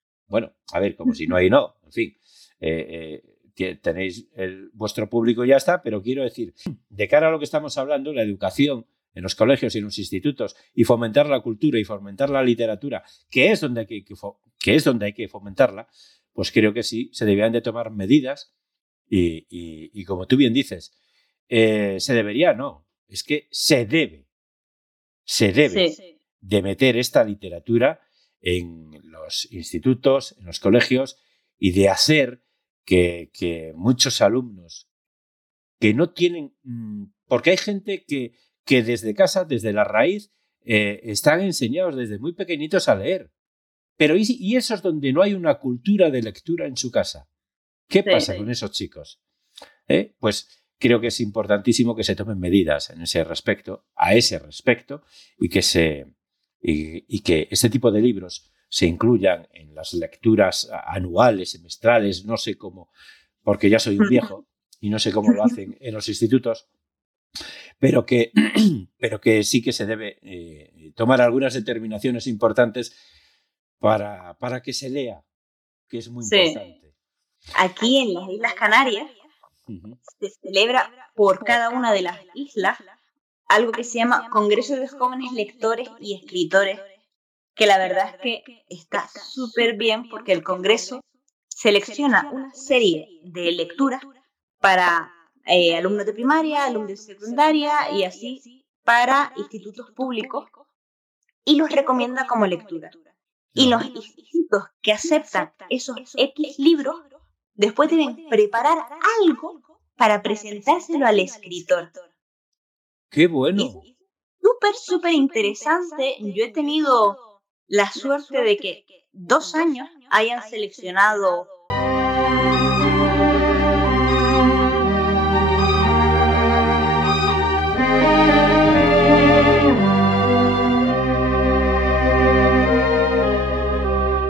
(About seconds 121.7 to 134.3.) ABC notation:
X:1
M:3/4
L:1/16
Q:1/4=58
K:Cm
V:1 name="Violin section"
e g c' e' c' g e g c' e' c' g | e g b e' b g e g b e' b g | e4 d4 =B4 | c8- c3 z |]
V:2 name="Violin section"
z12 | g12 | g4 f4 f4 | e12 |]
V:3 name="Viola section"
G12- | G12 | A4 A4 G4 | G4 G2 B2 A2 G2 |]
V:4 name="Cello section"
C4 D4 C4 | G,4 B,6 z2 | C E D E D4 G,2 =B,2 | C8- C2 z2 |]
V:5 name="Double bass section" clef=bass
C,,12 | E,,12 | A,,,4 F,,,4 G,,,4 | C,,12 |]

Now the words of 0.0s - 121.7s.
Bueno, a ver, como si no hay, no. En fin, eh, eh, tenéis el, vuestro público y ya está, pero quiero decir, de cara a lo que estamos hablando, la educación en los colegios y en los institutos y fomentar la cultura y fomentar la literatura, que es donde hay que, que es donde hay que fomentarla, pues creo que sí, se deberían de tomar medidas y, como tú bien dices, eh, se debería, no, es que se debe, se debe de meter esta literatura en los institutos, en los colegios y de hacer que, que muchos alumnos que no tienen, mm, porque hay gente que, que desde casa, desde la raíz, eh, están enseñados desde muy pequeñitos a leer. Pero ¿y, eso es donde no hay una cultura de lectura en su casa? ¿Qué pasa con esos chicos? ¿Eh? Pues creo que es importantísimo que se tomen medidas en ese respecto, a ese respecto, y que, se, y, que este tipo de libros se incluyan en las lecturas anuales, semestrales, no sé cómo, porque ya soy un viejo y no sé cómo lo hacen en los institutos, pero que, pero que sí que se debe eh, tomar algunas determinaciones importantes para, para, que se lea, que es muy importante. Aquí en las Islas Canarias se celebra por cada una de las islas algo que se llama Congreso de Jóvenes Lectores y Escritores, que la verdad es que está súper bien porque el Congreso selecciona una serie de lecturas para eh, alumnos de primaria, alumnos de secundaria y así para institutos públicos y los recomienda como lectura. Y los institutos que aceptan esos X libros después deben preparar algo para presentárselo al escritor. ¡Qué bueno! Súper, súper interesante. Yo he tenido la suerte de que dos años hayan seleccionado